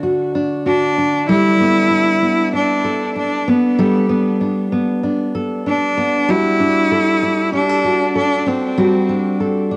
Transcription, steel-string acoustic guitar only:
Already playing: D3 D4
0.03 F#4
0.35 D4
0.66 F#4
0.98 D4
1.29 G3 A4
1.60 B3
1.91 D4
2.22 B3
2.53 D4
2.84 A4
3.16 D4
3.48 B3
3.79 G3 A4
4.09 B3
4.41 D4
4.72 B3
5.03 D4
5.35 A4
5.66 D4
5.97 B3
6.28 G3 F#4
6.60 D4
6.91 A4
7.23 D4
7.53 G4
7.69 A4
7.84 F#4
8.15 A4
8.46 D4
8.77 G3 F#4
9.09 D4
9.40 A4
9.71 D4

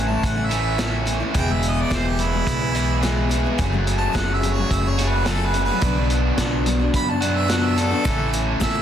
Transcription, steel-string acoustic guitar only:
0.08 A3 C#4 E4
0.36 A3 C#4 E4
0.50 E3 A3 C#4 E4
0.78 A2 E3 A3 C#4 E4
1.06 E3 A3 C#4 E4
1.20 A3 C#4 E4
1.34 E2 B2 E3 G#3 B3 G#4
1.48 E3 G#3 B3 G#4
1.90 E2 B2 E3 G#3 B3 G#4
2.17 E3 G#3 B3 G#4
2.32 E3 G#3 B3 G#4
2.60 E3 G#3 B3 G#4
2.74 E3 G#3 B3 G#4
3.03 E2 B2 E3 G#3 B3 G#4
3.29 E3 G#3 B3 G#4
3.45 E3 G#3 B3 G#4
3.58 F#2 C#3 F#3 A3 C#4 G#4
3.72 F#3 A3 C#4 G#4
4.13 F#2 C#3 F#3 A3 C#4 G#4
4.41 F#3 A3 C#4 G#4
4.55 F#3 A3 C#4 G#4
4.85 F#3 A3 C#4 G#4
5.00 F#3 A3 C#4 G#4
5.27 F#2 C#3 F#3 A3 C#4 G#4
5.56 F#3 A3 C#4 G#4
5.69 F#3 A3 C#4 G#4
5.83 B2 F#3 B3 D4 F#4
5.97 B3 D4 F#4
6.38 B2 F#3 B3 D4 F#4
6.66 F#3 B3 D4 F#4
6.79 B3 D4 F#4
7.07 B3 D4 F#4
7.23 F#3 B3 D4 F#4
7.48 B2 F#3 B3 D4 F#4
7.75 F#3 B3 D4 F#4
7.91 B3 D4 F#4
8.05 A2 E3 A3 C#4 A4
8.17 A3 C#4 A4
8.60 A2 E3 A3 C#4 A4

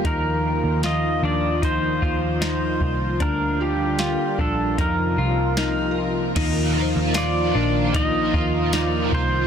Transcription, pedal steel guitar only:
0.07 A#4
0.86 D#5
1.25 D5
1.65 C5
3.22 A#4
3.62 G4
4.41 A4
4.81 A#4
7.18 D5
7.96 D#5
8.76 D5
9.15 C5

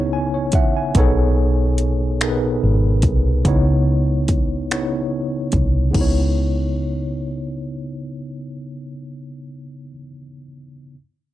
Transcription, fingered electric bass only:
Already playing: C#2
0.54 A#1
0.96 B1
2.63 G#1
3.04 C2
3.46 C#2
5.53 C2
5.95 C#2

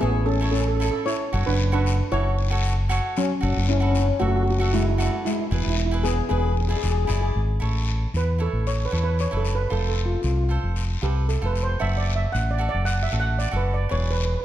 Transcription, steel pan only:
0.01 B3 G#4
0.26 C#4 A4
0.51 C#4 A4
0.61 A4
0.68 A4
0.77 A4
0.85 A4
0.91 A4
1.06 E4 C#5
1.46 D4 B4
1.73 D4 B4
2.12 E4 C#5
3.18 F#3 C#4
3.69 C#4 E4
3.78 C#4
3.85 C#4
3.92 C#4
3.99 C#4
4.07 C#4
4.20 A3 F#4
4.28 F#4
4.36 F#4
4.43 F#4
4.51 F#4
4.59 F#4
4.73 G#3 E4
4.81 E4
4.89 E4
4.98 E4
5.03 E4
5.11 E4
5.25 G#3 E4
5.33 E4
5.39 E4
5.47 E4
5.55 E4
5.63 E4
5.70 E4
5.78 E4
5.86 E4
6.03 B3 G#4
6.29 B3 G#4
6.38 G#4
6.45 G#4
6.53 G#4
6.61 G#4
6.68 G#4
6.76 G#4
6.83 G#4
6.91 G#4
6.98 G#4
7.05 G#4
7.13 G#4
7.21 G#4
8.17 B4
8.42 A4
8.67 C#5
8.85 B4
9.04 B4
9.21 C#5
9.37 A4
9.55 B4
9.72 A4
9.89 A4
10.06 F4
10.15 F4
10.22 F4
10.28 F4
10.37 F4
10.44 F4
11.03 G4
11.29 A4
11.46 B4
11.63 C5
11.80 E5
11.98 D5
12.16 E5
12.32 F#5
12.51 D5
12.69 D5
12.85 F#5
13.03 E5
13.20 F#5
13.39 D5
13.56 B4
13.74 D5
13.91 C#5
14.11 B4
14.17 B4
14.25 B4
14.34 B4
14.41 B4

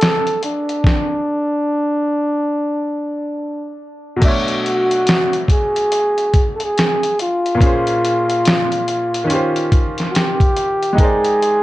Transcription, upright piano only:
Already playing: B2 A3 D4 E4 C#5
4.16 B2 F#3
4.21 A3 D4
4.25 C#5 E5
7.55 A#2 A#3
7.61 C#4 G#4
7.66 C5
9.24 D#3 C#4
9.30 F4 G4
9.35 C5
10.93 G#3 D#4
10.97 A#4 G5
11.02 C5 D5

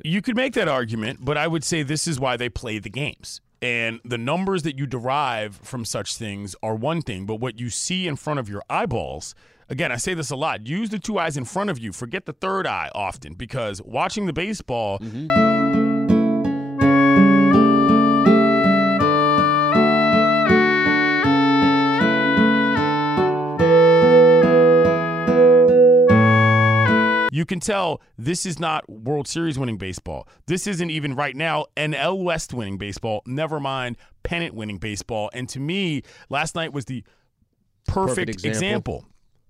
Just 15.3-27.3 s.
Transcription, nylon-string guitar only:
Already playing: C#3 C#4
15.36 A3 E4
15.73 A3
16.09 A3 E4
16.44 C#4
16.81 C#3
17.16 G3
17.53 A3 G4
17.89 A3
18.26 A3 G4
18.64 G3
19.00 D3
19.38 D4
19.74 A3 F#4
20.13 A3
20.49 A3 F#4
20.86 D4
21.24 C#3
21.62 C#4
22.00 A3 E4
22.37 A3
22.77 D3
23.17 D4 F#4
23.59 E3
24.02 B3
24.43 B3 E4
24.85 E4
25.27 B3 E4
25.68 B3
26.09 A2
26.88 A3 E4

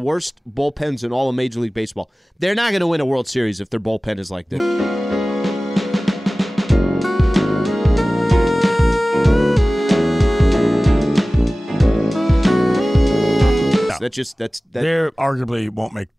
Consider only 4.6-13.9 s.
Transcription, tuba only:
6.71 F#1
7.37 G#1
7.86 A#1
8.33 F1
8.64 A#1
8.81 A#1
9.14 C#2
9.27 D2
9.92 E2
10.42 F#2
10.56 A#1
10.87 D2
11.19 A#1
11.35 A#1
11.69 G#1
11.82 A1
12.47 B1
12.96 C#2
13.10 A1
13.60 C#2
13.74 G#1

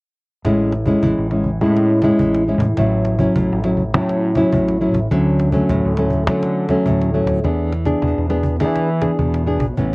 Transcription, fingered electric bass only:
0.45 A1
1.03 A1
1.18 A1
1.61 A2
2.19 A1
2.58 A2
2.77 A1
3.36 A1
3.52 A1
3.94 A2
4.53 A1
4.92 A1
5.11 D2
5.69 D2
5.85 D2
6.27 D3
6.86 D2
7.25 D2
7.44 E2
8.02 E2
8.18 E2
8.60 E3
9.19 E2
9.58 A#1
9.78 A1

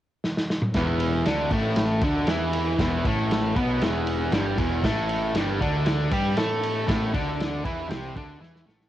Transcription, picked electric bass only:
0.75 E1
1.26 D2
1.51 A1
2.02 D2
2.27 E2
2.78 E1
3.05 A1
3.56 B1
3.80 E1
4.31 G1
4.58 E1
4.84 A1
5.34 G1
5.61 D2
6.11 G2
6.37 A2
6.88 A1
7.14 D2
7.65 E2
7.90 C2
8.16 D2
8.41 E2
8.67 A1

